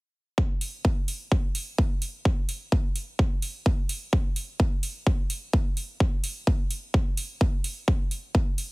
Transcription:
0.38 kick
0.61 open hi-hat
0.85 kick
1.08 open hi-hat
1.32 kick
1.55 open hi-hat
1.78 kick
2.02 open hi-hat
2.25 kick
2.49 open hi-hat
2.72 kick
2.96 open hi-hat
3.19 kick
3.42 open hi-hat
3.66 kick
3.89 open hi-hat
4.13 kick
4.36 open hi-hat
4.60 kick
4.83 open hi-hat
5.07 kick
5.30 open hi-hat
5.53 kick
5.77 open hi-hat
6.00 kick
6.24 open hi-hat
6.47 kick
6.71 open hi-hat
6.94 kick
7.17 open hi-hat
7.41 kick
7.64 open hi-hat
7.88 kick
8.11 open hi-hat
8.35 kick
8.58 open hi-hat

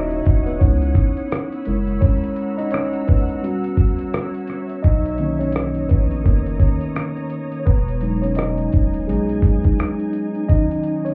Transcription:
Already playing: D#1 A#3 C#4 D#4 E4 F#4 C#5 D#5 E5 F#5 D#6
0.11 closed hi-hat
0.26 D#1, kick, closed hi-hat
0.46 B3 B4, closed hi-hat
0.60 C#2 B3 C#4 D#4 E4 C#5 E6, kick, closed hi-hat
0.82 closed hi-hat
0.95 kick, closed hi-hat
1.17 closed hi-hat
1.32 cross-stick, closed hi-hat
1.52 closed hi-hat
1.65 F#1 G#3 E4 A#4 F#5 A#5, closed hi-hat
1.87 closed hi-hat
2.01 C#4 C#5, kick, closed hi-hat
2.24 closed hi-hat
2.36 closed hi-hat
2.58 D#4 D#5, closed hi-hat
2.71 C#4 C#5, cross-stick, closed hi-hat
2.93 closed hi-hat
3.07 B3 B4, kick, closed hi-hat
3.29 closed hi-hat
3.43 G3 C#4 F#4 C#5 E5, closed hi-hat
3.64 closed hi-hat
3.77 kick, closed hi-hat
3.99 closed hi-hat
4.14 cross-stick, closed hi-hat
4.34 closed hi-hat
4.47 cross-stick, closed hi-hat
4.69 closed hi-hat
4.83 B1 D#4 C#5 D#5 A#5 D#6, kick, closed hi-hat
5.06 closed hi-hat
5.18 D#3 A#3 C#4, closed hi-hat
5.39 C#4 C#5, closed hi-hat
5.52 cross-stick, closed hi-hat
5.75 closed hi-hat
5.89 A#1 B3 B4, kick, closed hi-hat
6.11 closed hi-hat
6.24 F#1 A#3 A#4, kick, closed hi-hat
6.46 closed hi-hat
6.60 D#3 A#3 C#4, kick, closed hi-hat
6.81 closed hi-hat
6.96 cross-stick, closed hi-hat
7.17 closed hi-hat
7.30 closed hi-hat
7.52 closed hi-hat
7.60 C#5
7.66 E1 B3 D#4 B4 G#5, kick, closed hi-hat
7.88 closed hi-hat
8.01 F#3 G#3 D#4, closed hi-hat
8.22 C#4 C#5, closed hi-hat
8.35 D#4 D#5, cross-stick, closed hi-hat
8.58 closed hi-hat
8.72 D#1, kick, closed hi-hat
8.94 closed hi-hat
9.07 B1 F#3 G#3 D#4 G#4, closed hi-hat
9.29 closed hi-hat
9.42 kick, closed hi-hat
9.64 kick, closed hi-hat
9.79 cross-stick, closed hi-hat
10.00 closed hi-hat
10.13 closed hi-hat
10.35 closed hi-hat
10.49 D#3 F#3 C#4 D#4 C#5 D#5 A#5 D#6, kick, closed hi-hat
10.71 closed hi-hat
10.83 closed hi-hat
11.05 C#4 C#5, closed hi-hat

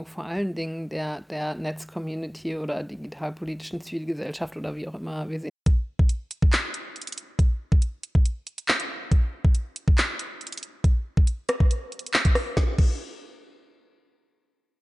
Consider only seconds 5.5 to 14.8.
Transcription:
5.66 kick, closed hi-hat
5.99 kick
6.09 closed hi-hat
6.31 closed hi-hat
6.42 kick
6.53 clap, closed hi-hat
6.74 closed hi-hat
6.96 closed hi-hat
7.02 closed hi-hat
7.07 closed hi-hat
7.12 closed hi-hat
7.18 closed hi-hat
7.39 kick, closed hi-hat
7.72 kick
7.82 closed hi-hat
8.03 closed hi-hat
8.15 kick
8.26 closed hi-hat
8.47 closed hi-hat
8.58 closed hi-hat
8.68 clap
8.80 closed hi-hat
9.12 kick, closed hi-hat
9.45 kick
9.55 closed hi-hat
9.76 closed hi-hat
9.88 kick
9.98 clap, closed hi-hat
10.19 closed hi-hat
10.41 closed hi-hat
10.47 closed hi-hat
10.52 closed hi-hat
10.58 closed hi-hat
10.63 closed hi-hat
10.84 kick, closed hi-hat
11.17 kick
11.27 closed hi-hat
11.49 cross-stick, closed hi-hat
11.60 kick
11.71 closed hi-hat
11.92 closed hi-hat
11.99 closed hi-hat
12.06 closed hi-hat
12.14 clap
12.25 kick, closed hi-hat
12.35 cross-stick, open hi-hat
12.57 kick, snare
12.78 kick, crash

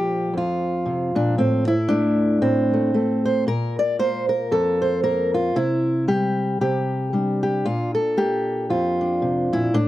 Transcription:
Already playing: A#2 F3 G4
0.34 F2 F4
0.85 C3
1.15 A#2 D4
1.38 A2 C4
1.68 E4
1.88 A3 D4
2.42 A2 C4
2.74 A3
2.94 A3 A4
3.25 C5
3.47 A#2 A#4
3.79 D5
3.99 A#3 C5
4.29 A#4
4.51 F2 A4
4.82 C5
5.03 A#3 A#4
5.34 F4
5.56 C3 E4
6.08 G3 G4
6.61 C3 G4
7.13 G3 D4
7.43 G4
7.66 A#2 F4
7.95 A4
8.17 A#3 G4
8.70 F2 F4
9.01 D4
9.22 C3
9.53 A#2 E4
9.74 A2 D4

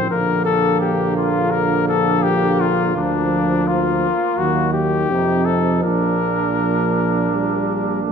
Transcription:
Already playing: D#3 F3 C4
0.10 A#1 D3 A#3 A#4
0.45 A4
0.80 G4
1.17 F4
1.51 A#4
1.88 A4
2.23 G4
2.61 F4
2.96 D2 F3 D4
3.67 F4
4.38 D#2 D#3 F#3 F#4
4.73 G4
5.10 F2 C3 F3 D#4
5.45 A4
5.83 A#1 A#2 D4 A#4
6.58 F3
7.32 G3
8.05 A3

